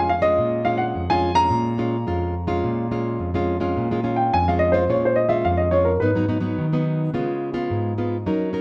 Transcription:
0.00 0.36 F2 medium
0.00 0.12 G#5 medium
0.09 0.25 F5 medium
0.22 0.61 G#3 medium
0.22 0.61 C#4 medium
0.22 0.62 F4 medium
0.22 0.63 D#5 loud
0.38 0.92 A#2 medium
0.65 1.04 G#3 medium
0.65 1.04 C#4 medium
0.65 1.04 F4 medium
0.65 0.81 F5 medium
0.78 1.09 F#5 medium
0.95 1.49 F2 medium
1.10 1.33 G#3 medium
1.10 1.33 C#4 medium
1.10 1.34 F4 medium
1.10 1.39 G#5 medium
1.35 1.74 G#3 medium
1.35 1.74 C#4 medium
1.35 1.74 F4 medium
1.35 3.15 A#5 loud
1.50 2.04 A#2 medium
1.78 1.95 G#3 soft
1.78 1.96 C#4 medium
1.78 1.96 F4 medium
2.07 2.61 F2 medium
2.07 2.34 G#3 soft
2.07 2.34 C#4 soft
2.07 2.34 F4 medium
2.47 2.86 G#3 medium
2.47 2.87 C#4 medium
2.47 2.87 F4 medium
2.64 3.17 A#2 medium
2.91 3.29 G#3 medium
2.91 3.29 C#4 medium
2.91 3.30 F4 medium
3.19 3.73 F2 medium
3.34 3.58 G#3 medium
3.34 3.58 C#4 medium
3.34 3.58 F4 medium
3.60 3.90 G#3 medium
3.60 3.91 C#4 medium
3.60 3.91 F4 medium
3.77 4.30 A#2 medium
3.91 4.01 G#3 medium
3.91 4.01 C#4 medium
3.91 4.01 F4 medium
4.03 4.42 G#3 medium
4.03 4.42 C#4 medium
4.03 4.42 F4 medium
4.16 4.31 G5 medium
4.33 4.87 F2 medium
4.33 4.47 G#5 medium
4.48 4.71 G#3 medium
4.48 4.71 C#4 medium
4.48 4.72 F4 medium
4.48 4.61 F5 medium
4.59 4.74 D#5 medium
4.72 4.84 G#3 medium
4.72 4.84 C#4 medium
4.72 4.84 F4 medium
4.72 4.87 C5 medium
4.89 5.43 A#2 medium
4.89 5.27 G#3 medium
4.89 5.27 C#4 soft
4.89 5.27 F4 medium
4.89 5.03 C#5 medium
5.05 5.18 C5 medium
5.16 5.30 D#5 medium
5.29 5.68 G#3 medium
5.29 5.68 C#4 medium
5.29 5.68 F4 medium
5.29 5.44 E5 medium
5.45 5.99 F2 medium
5.45 5.59 F5 medium
5.57 5.72 D#5 medium
5.71 5.91 G#3 soft
5.71 5.91 C#4 medium
5.71 5.91 F4 medium
5.71 5.86 C#5 medium
5.85 6.00 A#4 medium
6.00 6.55 G#2 medium
6.00 6.10 F#3 medium
6.00 6.10 B3 medium
6.00 6.10 D#4 medium
6.00 7.65 B4 medium
6.15 6.25 F#3 medium
6.15 6.25 B3 medium
6.15 6.26 D#4 medium
6.28 6.39 F#3 medium
6.28 6.39 B3 soft
6.28 6.39 D#4 medium
6.40 6.66 F#3 medium
6.40 6.66 B3 medium
6.40 6.66 D#4 medium
6.58 7.11 D#3 medium
6.73 7.10 F#3 medium
6.73 7.10 B3 medium
6.73 7.10 D#4 medium
7.14 7.67 C#3 medium
7.14 7.52 G#3 soft
7.14 7.51 B3 medium
7.14 7.52 F4 medium
7.53 7.92 G#3 medium
7.53 7.93 B3 medium
7.53 7.93 F4 medium
7.70 8.24 G#2 medium
7.98 8.16 G#3 medium
7.98 8.16 B3 medium
7.98 8.16 F4 medium
8.26 8.61 F#3 medium
8.26 8.50 C#4 medium
8.26 8.50 D#4 medium
8.26 8.50 A#4 medium
8.53 8.61 C#4 soft
8.53 8.61 D#4 medium
8.53 8.61 A#4 medium

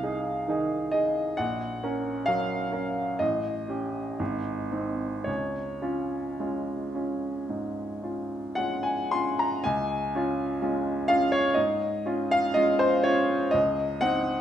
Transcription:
0.00 1.41 C2 medium
0.00 0.44 D#4 medium
0.00 0.44 G#4 medium
0.00 0.92 F5 medium
0.48 0.89 D#3 medium
0.48 0.90 D#4 medium
0.48 0.90 G#4 medium
0.91 1.35 D#4 medium
0.91 1.35 G#4 medium
0.91 1.38 D#5 medium
1.37 1.82 A#1 medium
1.37 2.27 F#5 medium
1.83 2.24 C#4 medium
1.83 2.24 A#4 medium
2.26 2.69 F#3 medium
2.26 2.69 C#4 soft
2.26 2.69 A#4 medium
2.26 3.19 F5 medium
2.72 3.15 C#4 medium
2.72 3.16 A#4 medium
3.19 3.67 A1 medium
3.19 5.27 D#5 medium
3.68 4.15 C#4 soft
3.68 4.16 G4 medium
4.19 4.71 G#1 medium
4.72 5.23 C4 soft
4.72 5.23 D#4 medium
5.24 5.81 C#2 medium
5.24 9.10 C#5 medium
5.82 6.35 C#4 medium
5.82 6.35 F4 medium
6.40 6.92 G#3 soft
6.40 6.92 C#4 soft
6.40 6.92 F4 soft
6.95 7.45 C#4 soft
6.95 7.46 F4 soft
7.49 8.01 G#2 soft
8.03 8.52 C#4 soft
8.03 8.53 F4 soft
8.55 9.08 G#3 medium
8.55 9.08 C#4 soft
8.55 9.08 F4 soft
8.55 8.83 F#5 medium
8.83 9.11 G#5 medium
9.11 9.61 C#4 soft
9.11 9.62 F4 soft
9.11 9.39 C6 medium
9.39 9.65 A#5 medium
9.64 10.13 C#2 medium
9.64 11.08 G#5 medium
10.15 10.58 C#4 medium
10.15 10.59 F4 medium
10.62 11.05 G#3 medium
10.62 11.05 C#4 medium
10.62 11.05 F4 medium
11.08 11.52 C#4 medium
11.08 11.52 F4 medium
11.08 11.32 F5 loud
11.32 11.56 C#5 loud
11.54 12.04 G#2 medium
11.54 12.30 D#5 medium
12.06 12.52 C#4 medium
12.06 12.52 F4 medium
12.31 12.56 F5 loud
12.54 13.01 G#3 medium
12.54 13.01 C#4 medium
12.54 13.01 F4 medium
12.54 12.79 D#5 loud
12.79 13.04 C5 loud
13.03 13.49 C#4 medium
13.03 13.49 F4 medium
13.03 13.52 C#5 medium
13.51 14.00 C#2 medium
13.51 14.00 D#5 medium
14.01 14.40 C4 medium
14.01 14.40 D#4 medium
14.01 14.40 F#5 loud

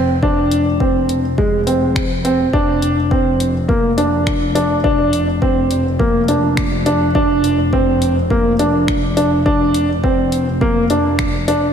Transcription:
0.00 2.50 F1 medium
0.00 0.15 C4 medium
0.23 0.64 D4 loud
0.23 kick loud
0.51 closed hi-hat medium
0.80 1.22 C4 medium
0.80 kick loud
1.09 closed hi-hat medium
1.38 1.59 G#3 medium
1.38 kick loud
1.67 2.08 C4 medium
1.67 closed hi-hat medium
1.96 finger snap medium
1.96 kick loud
2.25 2.45 C4 medium
2.25 closed hi-hat medium
2.53 11.72 F1 loud
2.53 2.95 D4 medium
2.53 kick loud
2.82 closed hi-hat medium
3.11 3.52 C4 medium
3.11 kick loud
3.40 closed hi-hat medium
3.68 3.89 A#3 medium
3.68 kick loud
3.98 4.39 D4 medium
3.98 closed hi-hat medium
4.27 finger snap medium
4.27 kick loud
4.55 4.76 D4 medium
4.55 closed hi-hat medium
4.84 5.25 D4 loud
4.84 kick loud
5.13 closed hi-hat medium
5.42 5.83 C4 medium
5.42 kick loud
5.71 closed hi-hat medium
5.99 6.20 A#3 medium
5.99 kick loud
6.28 6.70 D4 medium
6.28 closed hi-hat medium
6.57 finger snap medium
6.57 kick loud
6.86 7.07 D4 medium
6.86 closed hi-hat medium
7.15 7.56 D4 loud
7.15 kick loud
7.44 closed hi-hat medium
7.73 8.14 C4 medium
7.73 kick loud
8.02 closed hi-hat medium
8.30 8.51 A#3 medium
8.30 kick loud
8.59 9.01 D4 medium
8.59 closed hi-hat medium
8.88 finger snap medium
8.88 kick loud
9.17 9.37 D4 medium
9.17 closed hi-hat medium
9.46 9.87 D4 loud
9.46 kick loud
9.74 closed hi-hat medium
10.04 10.45 C4 medium
10.04 kick loud
10.32 closed hi-hat medium
10.61 10.82 A#3 loud
10.61 kick loud
10.90 11.31 D4 medium
10.90 closed hi-hat medium
11.19 finger snap medium
11.19 kick loud
11.48 11.68 D4 medium
11.48 closed hi-hat medium

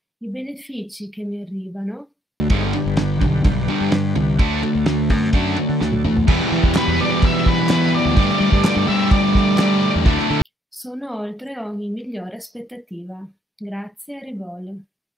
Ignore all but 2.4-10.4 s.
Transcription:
2.50 2.72 G1 medium
2.50 2.73 G2 medium
2.50 2.73 D3 medium
2.50 2.74 G3 loud
2.50 2.67 G#3 medium
2.50 2.67 D#4 medium
2.50 2.66 C5 medium
2.50 kick loud
2.50 ride loud
2.65 4.37 G3 medium
2.65 4.37 D4 medium
2.65 4.38 B4 medium
2.73 2.96 G2 medium
2.73 2.96 D3 medium
2.73 ride medium
2.86 3.21 G1 medium
2.97 3.19 G2 medium
2.97 3.19 D3 medium
2.97 snare loud
2.97 ride medium
3.21 3.43 B1 medium
3.21 3.43 G2 medium
3.21 3.43 D3 medium
3.21 kick medium
3.21 ride medium
3.44 3.67 B1 loud
3.44 3.67 G2 medium
3.44 3.67 D3 medium
3.44 kick loud
3.44 ride medium
3.68 3.91 G2 medium
3.68 3.92 D3 medium
3.68 3.92 G3 loud
3.68 ride medium
3.81 4.13 G2 medium
3.92 4.14 G2 medium
3.92 4.14 D3 medium
3.92 snare loud
3.92 ride medium
4.15 4.38 C2 loud
4.15 4.37 G2 medium
4.15 4.37 D3 medium
4.15 ride medium
4.37 4.61 D2 medium
4.37 4.62 D3 medium
4.37 6.26 F#3 medium
4.37 4.62 A3 medium
4.37 6.26 D4 medium
4.37 4.63 D4 loud
4.37 6.26 A4 medium
4.37 kick loud
4.37 ride medium
4.63 4.85 D3 medium
4.63 4.85 A3 medium
4.63 ride medium
4.75 5.10 D2 medium
4.86 5.08 D3 medium
4.86 5.08 A3 medium
4.86 snare loud
4.86 ride medium
5.10 5.32 F#2 medium
5.10 5.32 D3 medium
5.10 5.32 A3 medium
5.10 kick medium
5.10 ride medium
5.33 5.56 F#2 loud
5.33 5.56 D3 medium
5.33 5.57 A3 medium
5.33 5.57 D4 loud
5.33 kick loud
5.33 ride medium
5.57 5.79 D3 medium
5.57 5.79 A3 medium
5.57 ride medium
5.69 5.80 D3 medium
5.81 6.03 D2 medium
5.81 6.03 D3 medium
5.81 6.03 A3 medium
5.81 snare medium
5.92 high tom medium
6.04 6.27 E2 medium
6.04 6.26 D3 medium
6.04 6.26 A3 medium
6.04 mid tom medium
6.17 floor tom medium
6.27 6.97 E2 medium
6.27 6.39 E2 loud
6.27 6.98 B2 medium
6.27 6.98 E3 medium
6.27 8.16 G3 medium
6.27 6.99 G3 medium
6.27 6.98 B3 loud
6.27 8.16 E4 medium
6.27 8.17 E4 loud
6.27 8.16 B4 medium
6.27 kick loud
6.27 crash loud
6.27 crash medium
6.31 6.98 G4 loud
6.40 snare soft
6.52 6.63 E3 loud
6.63 6.75 E2 medium
6.63 kick medium
6.75 7.01 B4 medium
6.75 snare loud
6.75 clap loud
6.75 crash medium
6.88 6.99 E2 loud
6.98 7.68 E2 medium
6.98 7.69 B2 medium
6.98 7.90 E3 medium
6.98 7.69 E3 medium
6.98 7.69 G3 medium
6.98 7.69 B3 medium
6.98 7.68 G4 medium
6.98 7.24 D5 loud
7.22 7.48 E5 loud
7.22 kick loud
7.22 crash medium
7.46 7.69 B4 loud
7.46 kick loud
7.69 8.15 E2 medium
7.69 8.16 B2 medium
7.69 8.16 E3 medium
7.69 8.15 G3 medium
7.69 8.17 B3 medium
7.69 7.95 B4 loud
7.69 snare loud
7.69 clap loud
7.69 crash medium
7.73 8.17 G4 medium
7.95 8.61 D5 loud
8.05 8.16 D2 medium
8.15 8.86 G2 medium
8.15 8.28 G2 loud
8.15 8.86 D3 medium
8.15 8.86 G3 loud
8.15 10.04 A3 medium
8.15 8.89 A3 loud
8.15 8.88 D4 loud
8.15 10.04 G4 medium
8.15 10.04 D5 medium
8.15 kick loud
8.15 crash medium
8.20 8.86 G4 loud
8.30 snare soft
8.40 8.51 G3 medium
8.52 8.63 G2 medium
8.52 kick medium
8.64 8.88 D5 medium
8.64 snare loud
8.64 clap loud
8.64 crash medium
8.76 8.87 G2 loud
8.87 9.57 G2 medium
8.87 9.58 D3 medium
8.87 9.79 G3 medium
8.87 9.57 G3 medium
8.87 9.59 A3 medium
8.87 9.58 D4 medium
8.87 9.57 G4 medium
8.87 9.10 E5 loud
9.11 9.56 D5 loud
9.11 kick loud
9.11 crash medium
9.35 kick medium
9.35 snare soft
9.58 10.04 G2 medium
9.58 10.04 D3 medium
9.58 10.04 G3 medium
9.58 10.06 A3 medium
9.58 10.05 D4 medium
9.58 9.92 D5 medium
9.58 snare loud
9.58 clap loud
9.58 crash medium
9.62 10.06 G4 loud
9.95 10.05 E2 medium
10.05 10.17 D2 loud
10.05 10.42 D3 medium
10.05 10.42 A3 medium
10.05 10.42 A3 loud
10.05 10.42 D4 loud
10.05 10.42 E4 medium
10.05 10.42 D5 medium
10.05 kick loud
10.05 crash medium
10.09 10.42 E4 loud
10.19 snare soft
10.30 10.40 D3 loud

